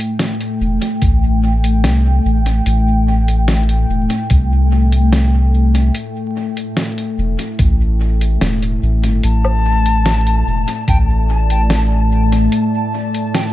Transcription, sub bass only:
0.61 E1
1.02 A1
1.84 C2
2.25 A1
2.66 A1
3.89 E1
4.31 C2
7.18 E1
7.59 A1
8.41 E1
8.83 A1
9.04 G1
9.24 A1
10.47 E1
10.88 A1

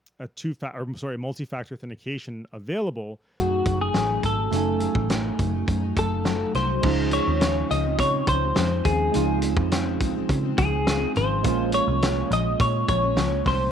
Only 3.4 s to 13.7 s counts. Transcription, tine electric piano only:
Already playing: A3 C#4 D#4 G#4
4.51 A3 C#4 D#4
4.56 G#5
6.81 G#3 C#4 D#4
6.86 F4
9.12 G#3 C4 D#4
9.17 F4
11.43 G#3 A#3 C#4
11.48 F4

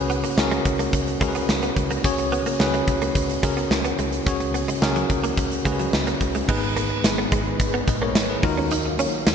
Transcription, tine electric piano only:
Already playing: C#3 C#4 F#4 G#4 A#4 B4
0.37 C#4 F#4 G#4 A#4
1.20 C#4 F#4 G#4 A#4
1.28 B4
2.04 C#3 C#4 F#4 G#4 C#5
2.59 C#4 F#4 G#4 B4
3.43 C#4 F#4 G#4 A#4
4.26 C#3 C#4 F#4 G#4 C#5
4.82 C#4 F#4 G#4 A#4
5.65 C#4 F#4 G#4 B4
6.48 G#2 B3 D#4 G#4 B4
7.88 B4 D#5
8.02 A#4 C#5
8.30 G#4 B4
8.43 D#3 D#4 F4 F#4 A#4

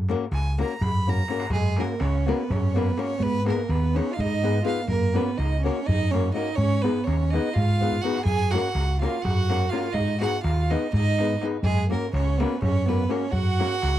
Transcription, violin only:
1.53 G#3
1.77 A#3
2.00 C#4
2.26 B3
2.49 C#4
2.74 B3
2.97 C#4
3.18 B3
3.45 A#3
3.68 B3
3.94 C#4
4.11 F4
4.16 D#4
4.63 F4
4.85 A#3
5.13 B3
5.37 D#4
5.62 C#4
5.86 D#4
6.11 C#4
6.34 D#4
6.57 C#4
6.83 B3
7.07 C#4
7.32 D#4
7.54 F4
8.03 F#4
8.24 G#4
8.51 F#4
9.00 F4
9.24 F#4
9.71 F4
9.94 D#4
10.21 F#4
10.43 F4
10.71 D#4
10.93 D#4
11.64 G#3
11.89 A#3
12.11 C#4
12.38 B3
12.61 C#4
12.85 B3
13.09 C#4
13.31 F#4

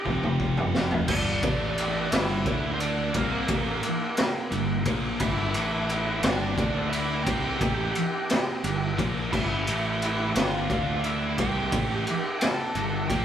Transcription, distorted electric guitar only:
0.05 F2 C3 F3
1.09 G2 D3 G3
1.42 A2 E3 A3
2.13 G2 D3 G3
2.46 D3 A3 D4
3.15 C3 G3 C4
3.49 A2 E3 A3
4.51 G2 D3
4.86 A#2 F3 A#3
5.20 G2 D3 G3
5.55 A2 E3 A3
6.23 G2 D3 G3
6.57 D3 A3 D4
7.25 C3 G3 C4
7.59 A2 E3 A3
8.64 G2 D3
8.97 A#2 F3 A#3
9.32 G2 D3 G3
9.67 A2 E3 A3
10.36 G2 D3 G3
10.71 D3 A3 D4
11.39 C3 G3 C4
11.73 A2 E3 A3
12.76 G2 D3
13.10 A#2 F3 A#3

